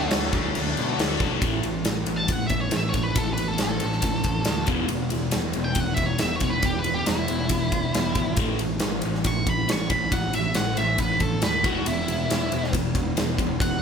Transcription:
Already playing: D3 F#3 A3 D4 F#4 A4
0.11 D2 D3 D4 F#4, snare, crash
0.15 A4
0.33 D2 A3 D4, kick, crash
0.37 D3
0.55 D2, crash
0.77 B2 D4 F#4 A4, crash
0.98 D2 D3 A3 D4 F#4 A4, snare, crash
1.19 B1 D4 F#4 A4, kick, crash
1.41 A1 A2 E3 A3, kick, ride
1.63 A1 A2 E3, ride
1.85 A1 A2 E3, snare, ride
2.06 A1 A2 E3, ride
2.17 A5
2.28 A1 A2 E3 F#5, kick, ride
2.47 A1 A2 E5, kick, ride
2.51 E3
2.61 C#5
2.71 A1 A2 E3, snare, ride
2.77 E5
2.89 C#5
2.94 A1 A2 E3, kick, ride
3.03 B4
3.15 A1 A2 E3 A4, kick, ride
3.33 B4
3.38 A2 E3, ride
3.48 A4
3.58 A1 A2 E3, snare, ride
3.64 A4
3.80 A1 A2 E3, ride
3.92 snare
4.02 A1 A2 E3, kick, ride
4.24 A1 A2 E3, kick, ride
4.45 D2 A2 E3, snare, ride
4.67 E1 E2 B2 E3 G#3 B3, kick, ride
4.88 E1 E2 B2 E3 G#3, ride
5.10 E1 E2 B2 E3 G#3, ride
5.31 E1 E2 B2 E3 G#3, snare, ride
5.53 E1 E2 B2 E3 G#3, ride
5.64 G5
5.75 E1 E2 B2 E3 G#3, kick, ride
5.80 F#5
5.94 E1 E2 E5, kick, ride
5.98 B2 E3 G#3
6.06 C#5
6.18 E1 E2 B2 E3 G#3 E5, snare, ride
6.36 C#5
6.40 E1 E2 B2 E3 G#3, kick, ride
6.50 B4
6.63 E1 E2 B2 E3 G#3 G4, kick, ride
6.79 B4
6.84 E2 B2 E3 G#3, ride
6.94 G4
7.06 E1 E2 B2 E3 G#3 E4, snare, ride
7.27 E1 E2 B2 E3 G#3, ride
7.49 E1 E2 B2 E3 G#3, kick, ride
7.72 E1 E2 B2 E3 G#3, kick, ride
7.94 E1 E2 B2 E3 G#3, snare, ride
8.15 G#1 E2 B2 E3 G#3, kick, ride
8.37 A1 A2 E3, kick, ride
8.41 A3
8.59 A1 A2 E3, ride
8.79 A1, snare, ride
8.84 A2 E3
9.02 A1 A2, ride
9.06 E3
9.15 snare
9.24 A1 A2 E3 C#6, kick, ride
9.47 A1 A2 E3 B5, kick, ride
9.68 A1 A2 E3, snare, ride
9.72 C#6
9.90 A1 A2 E3 B5, kick, ride
10.12 A1 A2 E3 F#5, kick, ride
10.33 A2 E3 E5, ride
10.54 A1 A2 E3 F#5, snare, ride
10.77 A1 A2 E3 E5, ride
10.98 A1 A2 E3 B4, kick, ride
11.20 A1 A2 E3 A4, kick, ride
11.42 D#2 A2 E3 B4, snare, ride
11.63 E1 E2 B2 E3 G#3 B3 F#4, kick, ride
11.86 E1 E2 B2 E3 G#3 E4, ride
12.07 E1 E2 B2 E3 G#3, ride
12.29 E1 E2 B2 E3 G#3, snare, ride
12.51 E1 E2 B2 E3 G#3, ride
12.64 snare
12.73 E1 E2 B2 E3 G#3, kick, ride
12.95 E1 E2 B2 E3 G#3, kick, ride
13.17 E1 E2 B2 E3 G#3, snare, ride
13.38 E1 E2 B2 E3 G#3, kick, ride
13.60 E1 E2 B2 E3 G#3 F#5, kick, ride

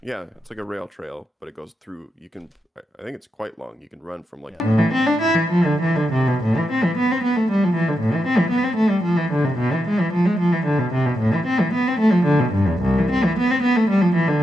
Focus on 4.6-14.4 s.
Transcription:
4.64 A2
4.79 E3
4.93 C4
5.07 D4
5.21 E4
5.34 E3
5.50 F3
5.65 D3
5.81 E3
5.96 D3
6.12 C3
6.27 B2
6.43 A2
6.58 E3
6.71 C4
6.84 E3
6.97 B3
7.12 C4
7.23 B3
7.36 A3
7.51 G3
7.64 F3
7.75 E3
7.89 D3
8.00 A2
8.14 E3
8.27 C4
8.38 E3
8.51 B3
8.63 C4
8.76 A3
8.90 G3
9.03 F3
9.17 E3
9.31 D3
9.45 C3
9.58 B2
9.73 E3
9.88 G#3
10.00 E3
10.13 F3
10.26 G#3
10.39 F3
10.53 E3
10.65 D3
10.79 B2
10.93 C3
11.06 B2
11.19 A2
11.34 E3
11.46 C4
11.60 E3
11.73 B3
11.88 C4
11.99 A3
12.12 F3
12.25 D3
12.40 B2
12.52 G2
12.67 E2
12.81 C2
12.98 E3
13.11 C4
13.24 E3
13.38 B3
13.51 C4
13.62 B3
13.76 A3
13.90 G3
14.02 F3
14.15 E3
14.28 D3

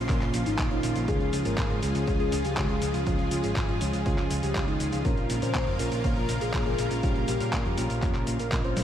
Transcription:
Already playing: C#3 F3 A#3 F4 C6
0.09 A#1 A#3 C#4 F4 C#5, kick, clap, closed hi-hat, cabasa
0.21 A#1, clap, closed hi-hat
0.34 A#1, closed hi-hat, cabasa
0.46 G#1 D#4, closed hi-hat, cabasa
0.58 A#1 A#3 C#4 F4 D#5, kick, clap, closed hi-hat, cabasa
0.71 A#1 A#3 C#4 D#4 F4 C#5, closed hi-hat
0.83 A#1, closed hi-hat, cabasa
0.96 A#1, closed hi-hat, cabasa
1.08 C#2 G#3 C#4 F4 G#4 C#5, kick, closed hi-hat, cabasa
1.21 C#2, closed hi-hat
1.33 C#2, closed hi-hat, cabasa
1.45 G#1 G#3 C#4 F4 A#4 C#5, closed hi-hat, cabasa
1.58 G#1, kick, clap, closed hi-hat, cabasa
1.70 G#1, closed hi-hat
1.83 C#2 G#3 C#4 F4 G#4 C#5, closed hi-hat, cabasa
1.95 C#2, closed hi-hat, cabasa
2.07 C#2 G#3 C#4 F4 C#5, kick, closed hi-hat, cabasa
2.20 C#2 G#4, closed hi-hat
2.32 C#2, closed hi-hat, cabasa
2.44 C#2 G4, closed hi-hat, cabasa
2.57 C#2 G#3 C#4 F4 C#5, kick, clap, closed hi-hat, cabasa
2.69 C#2 G#4, closed hi-hat
2.82 C#2, closed hi-hat, cabasa
2.94 C#2 G#3 C#4 F4 F5, closed hi-hat, cabasa
3.06 C#2 G#3 C#4 F4 C#5, kick, closed hi-hat, cabasa
3.19 C#2, closed hi-hat
3.31 C#2 F4, closed hi-hat, cabasa
3.44 G#1 G#3 C#4 F4 C#5, closed hi-hat, cabasa
3.56 G#1, kick, clap, closed hi-hat, cabasa
3.69 G#1 F4, closed hi-hat
3.81 C#2 G#3 C#4 F4 C#5, closed hi-hat, cabasa
3.93 C#2, closed hi-hat, cabasa
4.06 C#2 G#3 C#4 F4 C#5, kick, closed hi-hat, cabasa
4.18 C#2, clap, closed hi-hat
4.31 C#2, closed hi-hat, cabasa
4.43 C#2 G4, closed hi-hat, cabasa
4.55 C#2 G#3 C#4 F4 C#5, kick, clap, closed hi-hat, cabasa
4.68 C#2 D#4, closed hi-hat
4.80 C#2, closed hi-hat, cabasa
4.93 C#2 G#3 C#4 F4 F5, closed hi-hat, cabasa
5.05 A#1 C#3 A#3 C#4 F4 A#4 C#5, kick, closed hi-hat, cabasa
5.17 A#1, closed hi-hat
5.30 A#1, closed hi-hat, cabasa
5.42 A#2 A#3 C#4 F4 C5 C#5, closed hi-hat, cabasa
5.55 A#2, kick, clap, closed hi-hat, cabasa
5.67 F2, closed hi-hat
5.79 A#1 A#3 C#4 F4 A#4 C#5, closed hi-hat, cabasa
5.92 A#1, closed hi-hat, cabasa
6.04 A#1 A#3 C#4 F4 C#5, kick, closed hi-hat, cabasa
6.16 A#1 A#4, closed hi-hat
6.29 A#1, closed hi-hat, cabasa
6.41 A#1 G#4, closed hi-hat, cabasa
6.54 A#1 A#3 C#4 F4 C#5, kick, clap, closed hi-hat, cabasa
6.66 A#1 G#4, closed hi-hat
6.78 A#1, closed hi-hat, cabasa
6.91 A#1 A#3 C#4 F4 F5, closed hi-hat, cabasa
7.03 A#1 A#3 C#4 F4 G4 C#5, kick, closed hi-hat, cabasa
7.16 A#1, closed hi-hat
7.28 A#1 G4, closed hi-hat, cabasa
7.40 A#2 A#3 C#4 F4 C#5, closed hi-hat, cabasa
7.53 A#2, kick, clap, closed hi-hat, cabasa
7.65 F2 G4, closed hi-hat
7.78 A#1 A#3 C#4 F4 C#5, closed hi-hat, cabasa
7.90 A#1, closed hi-hat, cabasa
8.02 F2 A#3 C#4 F4 C#5, kick, clap, closed hi-hat, cabasa
8.15 A#1, clap, closed hi-hat
8.27 A#1, closed hi-hat, cabasa
8.40 A#1 A#4, closed hi-hat, cabasa
8.52 A#1 A#3 C#4 F4 D#5, kick, clap, closed hi-hat, cabasa
8.64 A#1 A#3 C#4 F4 C5 C#5, closed hi-hat
8.77 A#1, snare, closed hi-hat, cabasa

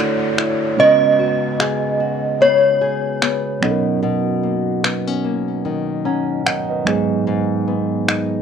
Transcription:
Already playing: D3 A3 D4 E4 F#4 C#5, downlifter
0.00 F#4 A4
0.38 E4, finger snap
0.77 C#3 G#3 B3 C#4 F#4 B4 D#5
1.19 F#4
1.59 G#4, finger snap
2.00 F#4
2.41 B3 C#5
2.81 G#4
3.22 B3, finger snap
3.61 B2 F#3 B3 C#4 D#4 A4, finger snap
3.71 A#4
4.02 B2
4.43 A#3
4.84 B3, finger snap
5.07 C#4
5.24 A#3
5.65 D#3
6.05 C#4 F#5 A#5
6.46 D#3 D#5 F#5, finger snap
6.70 B4 D#5
6.85 G#2 F#3 G#3 B3 D#4 G#4, finger snap
7.27 G#2
7.68 B3
8.08 D#4, finger snap

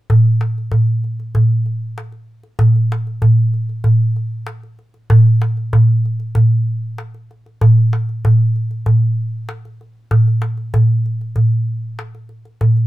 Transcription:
0.10 darbuka dum
0.25 darbuka ka
0.41 darbuka tek
0.58 darbuka ka
0.72 darbuka dum
1.04 darbuka ka
1.20 darbuka ka
1.35 darbuka dum
1.66 darbuka ka
1.98 darbuka tek
2.12 darbuka ka
2.43 darbuka ka
2.59 darbuka dum
2.76 darbuka ka
2.92 darbuka tek
3.07 darbuka ka
3.22 darbuka dum
3.54 darbuka ka
3.69 darbuka ka
3.84 darbuka dum
4.16 darbuka ka
4.47 darbuka tek
4.63 darbuka ka
4.79 darbuka ka
4.94 darbuka ka
5.10 darbuka dum
5.26 darbuka ka
5.42 darbuka tek
5.57 darbuka ka
5.73 darbuka dum
6.05 darbuka ka
6.20 darbuka ka
6.35 darbuka dum
6.98 darbuka tek
7.14 darbuka ka
7.31 darbuka ka
7.46 darbuka ka
7.61 darbuka dum
7.78 darbuka ka
7.93 darbuka tek
8.09 darbuka ka
8.25 darbuka dum
8.56 darbuka ka
8.71 darbuka ka
8.86 darbuka dum
9.49 darbuka tek
9.65 darbuka ka
9.81 darbuka ka
10.11 darbuka dum
10.27 darbuka ka
10.42 darbuka tek
10.57 darbuka ka
10.74 darbuka dum
11.06 darbuka ka
11.21 darbuka ka
11.36 darbuka dum
11.99 darbuka tek
12.15 darbuka ka
12.29 darbuka ka
12.45 darbuka ka
12.61 darbuka dum
12.77 darbuka ka

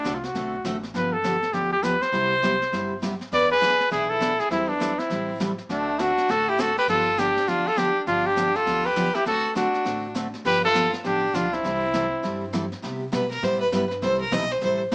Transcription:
Already playing: D4
0.04 C2 D3 A3 C4 F#4 A4, snare, hi-hat pedal
0.15 F4
0.24 F#4, snare
0.34 B1 D3 A3 C4 F#4 A4, brush sweep, snare
0.64 A1 D3 A3 C4 F#4 A4, snare, hi-hat pedal
0.83 snare
0.94 G1 D3 F3 B3 D4 G4 B4, brush sweep, snare
1.13 A4
1.24 D3 F3 B3 D4 G4, snare, hi-hat pedal
1.42 snare
1.53 D2 D3 F3 B3 D4 G4, brush sweep, snare
1.72 G4
1.83 D3 F3 B3 D4 G4 B4, snare, hi-hat pedal
2.02 C5, snare
2.12 C2 C3 G3 B3 E4 G4, brush sweep, snare
2.42 C3 G3 B3 E4 G4, snare, hi-hat pedal
2.62 snare
2.72 G1 C3 G3 B3 E4 G4, brush sweep, snare
3.02 C3 G3 B3 E4 G4, snare, hi-hat pedal
3.21 snare
3.32 E2 E3 B3 D4 G#4 B4 D5, brush sweep, snare
3.51 G#4 B4
3.61 E3 B3 D4 G#4, snare, hi-hat pedal
3.80 snare
3.91 B1 E3 B3 D4 E4 G#4, brush sweep, snare
4.09 E4 A4
4.20 E3 B3 D4 G#4, snare, hi-hat pedal
4.39 E4 G#4, snare
4.50 E2 E3 G3 C4 E4 A4, brush sweep, snare
4.68 B3 D4
4.80 E3 G3 C4 E4 A4, snare, hi-hat pedal
4.98 C4 E4, snare
5.10 A2 E3 G3 C4 E4 A4, brush sweep, snare
5.40 E3 G3 C4 E4 A4, snare, hi-hat pedal
5.58 snare
5.69 D2 D3 A3 C4 D4 F#4 A4, brush sweep, snare
5.99 D3 A3 C4 D4 F#4 A4, snare, hi-hat pedal
6.18 snare
6.29 A1 D3 A3 C4 F#4 A4, brush sweep, snare
6.48 E4 G4
6.58 D3 A3 C4 F#4 A4, snare, hi-hat pedal
6.77 G4 B4, snare
6.88 G1 D3 F3 B3 D4 F4 G4 A4, brush sweep, snare
7.17 D3 F3 B3 D4 G4, snare, hi-hat pedal
7.37 snare
7.47 D2 D3 F3 B3 D4 F4 G4, brush sweep, snare
7.67 F4 A4
7.77 D3 F3 B3 D4 G4, snare, hi-hat pedal
8.07 G1 D3 F3 B3 D4 F4 G4, brush sweep, snare
8.26 D4 G4
8.36 D3 F3 B3 D4 G4, snare, hi-hat pedal
8.55 F4 A4, snare
8.66 D2 D3 F3 B3 D4 G4, brush sweep, snare
8.85 G4 B4
8.96 D3 F3 B3 D4 G4, snare, hi-hat pedal
9.15 E4 G4, snare
9.25 D2 D3 A3 C4 F#4 A4, brush sweep, snare
9.55 D3 A3 C4 D4 F#4 A4, snare, hi-hat pedal
9.74 snare
9.85 A1 D3 A3 C4 F#4 A4, brush sweep, snare
10.14 D3 A3 C4 F#4 A4, snare, hi-hat pedal
10.34 snare
10.45 G1 D3 F3 B3 D4 G4 B4, brush sweep, snare
10.64 F4 A4
10.74 D3 F3 B3 D4 G4, snare, hi-hat pedal
10.93 snare
11.04 A1 D3 F3 B3 D4 G4, brush sweep, snare
11.34 B1 D3 F3 B3 D4 F4 G4, snare, hi-hat pedal
11.53 C4 E4, snare
11.63 C2 C3 E3 G3 C4 E4 A4, brush sweep, snare
11.94 C3 E3 G3 C4 E4 A4, snare, hi-hat pedal
12.23 G2 C3 E3 G3 C4 E4 A4, brush sweep, snare
12.53 C3 E3 G3 C4 E4 A4, snare, hi-hat pedal
12.72 snare
12.82 C3 G3 B3 E4 G4, brush sweep, snare
13.12 B2 C3 G3 B3 E4 G4 B4, snare, hi-hat pedal
13.31 A#4, snare
13.42 A2 C3 G3 B3 E4 G4 C5, brush sweep, snare
13.61 B4
13.72 G2 C3 G3 B3 E4 G4 B4, snare, hi-hat pedal
13.91 snare
14.02 C2 C3 E3 G3 C4 E4 A4 C5, brush sweep, snare
14.21 A#4
14.31 B1 C3 E3 G3 C4 E4 A4 D#5, snare, hi-hat pedal
14.50 C5, snare
14.61 A1 C3 E3 G3 C4 E4 A4 C5, brush sweep, snare
14.91 C3

